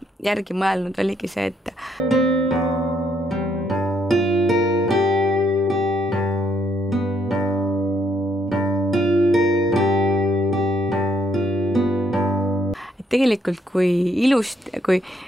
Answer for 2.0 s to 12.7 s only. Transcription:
Already playing: E2 A#4
2.11 C4
2.51 E2
3.31 G3
3.70 G2
4.11 F4
4.49 A#4
4.88 G2 G4
5.70 G4
6.12 G2
6.92 B3
7.31 G2
8.51 G2
8.93 F4
9.34 A#4
9.72 G2 G4
10.53 G4
10.92 G2
11.34 F4
11.75 B3
12.13 G2

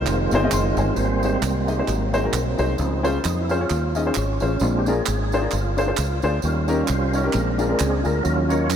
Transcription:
Already playing: D#3 G#3 C4 F4
0.06 F1, clap, tambourine
0.31 G1 C4 D#4 F4 G#4 C5, tambourine
0.43 C4 D#4 F4 G#4 D#5
0.51 F#1 D#5 C6, clap, tambourine
0.77 G1 C5 G#5, tambourine
0.95 G#1 G#2 G3 A#3 C4 C5, tambourine
1.23 D#4 G4 G#4 C5, tambourine
1.41 C2 C4, clap, tambourine
1.67 D#4 G4 G#4 D#5, tambourine
1.78 D#4 G4 G#4 C5
1.87 G#1 G#2 F#3 A#3 C4, clap, tambourine
2.13 D#4 F#4 G#4 C5, tambourine
2.24 D#4 F#4 G#4 A#4
2.33 B1, clap, tambourine
2.58 C2 D#4 F#4 G#4 C5, tambourine
2.77 C#2 C#3 F3 C4 D#4, tambourine
3.03 C#4 F4 G#4 C5, tambourine
3.25 F2 D#4, clap, tambourine
3.41 E4
3.49 C#4 F4 G#4 C5, tambourine
3.59 C#4 F4 G#4 C#5
3.70 D#2, clap, tambourine
3.95 C#4 D#4 F4 G#4 D#5, tambourine
4.06 C#4 F4 G#4 C5
4.15 G#1 C#4, clap, tambourine
4.40 A1 C#4 F4 G#4 C5, tambourine
4.60 A#1 A#2 G#3 C4 D4 F4, tambourine
4.79 G4
4.86 D4 F4 G#4 A#4, tambourine
5.06 G#1, clap, tambourine
5.32 D4 F4 G#4 C5, tambourine
5.41 D4 F4 G#4 A#4
5.51 G1 F4, clap, tambourine
5.77 D4 F4 G#4 C5, tambourine
5.86 D4 F4 G#4 C5
5.97 C#2, clap, tambourine
6.22 D2 D4 F4 G#4 C5, tambourine
6.42 D#2 D#3 G3 C#4 F4, tambourine
6.68 C#4 D#4 G4 A#4, tambourine
6.88 C2 C5, clap, tambourine
7.13 C#4 D#4 G4 A#4 C#5, tambourine
7.24 C#4 D#4 G4 A#4
7.33 A#1 A#2 G#3 C4 D4, clap, tambourine
7.58 D4 F4 G#4 A#4, tambourine
7.68 D4 F4 G#4 A#4
7.79 C#2 G#4, clap, tambourine
8.03 D2 D4 F4 G#4 A#4, tambourine
8.23 D#2 D#3 F#3 C#4 F4 A#4, tambourine
8.49 C#4 D#4 F#4 A#4 C#5, tambourine
8.70 F#2 A#4, clap, tambourine

